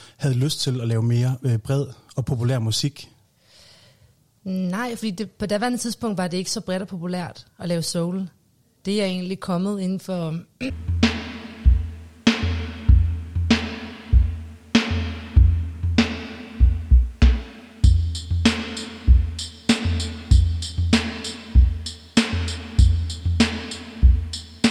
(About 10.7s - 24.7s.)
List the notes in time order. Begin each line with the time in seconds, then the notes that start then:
10.88 floor tom
11.03 snare
11.65 kick, floor tom
12.27 snare
12.42 floor tom
12.89 kick, floor tom
13.35 floor tom
13.51 snare
14.13 kick, floor tom
14.75 snare
14.90 floor tom
15.36 kick, floor tom
15.83 floor tom
15.98 snare
16.60 kick, floor tom
16.91 kick
17.22 kick, snare
17.84 kick, floor tom, tambourine
18.15 tambourine
18.31 floor tom
18.45 snare, tambourine
18.77 tambourine
19.07 kick, floor tom
19.39 tambourine
19.69 snare, tambourine
19.85 floor tom
20.00 tambourine
20.31 kick, floor tom, tambourine
20.62 tambourine
20.78 floor tom
20.93 snare, tambourine
21.24 tambourine
21.55 kick, floor tom
21.86 tambourine
22.17 snare, tambourine
22.33 floor tom
22.48 tambourine
22.78 kick, floor tom, tambourine
23.10 tambourine
23.25 floor tom
23.40 snare, tambourine
23.71 tambourine
24.02 kick, floor tom
24.33 tambourine
24.64 snare, tambourine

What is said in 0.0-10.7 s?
havde lyst til at lave mere øh, bred og populær musik? Nej, fordi det, på daværende tidspunkt var det ikke så bredt og populært at lave soul. Det er egentlig kommet inden for,